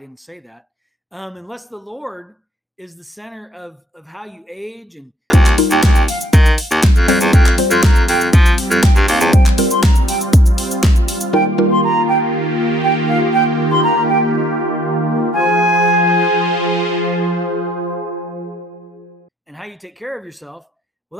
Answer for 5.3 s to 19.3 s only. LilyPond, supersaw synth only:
\new Staff \with { instrumentName = "Supersaw synth" } { \time 4/4 \key f \minor \tempo 4 = 120 r1 | g1~ | g1 | <ees bes g'>1~ |
<ees bes g'>1 | <f f' aes' c''>1~ | <f f' aes' c''>1 | }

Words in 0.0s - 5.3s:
didn't say that. Um, unless the Lord is the center of of how you age and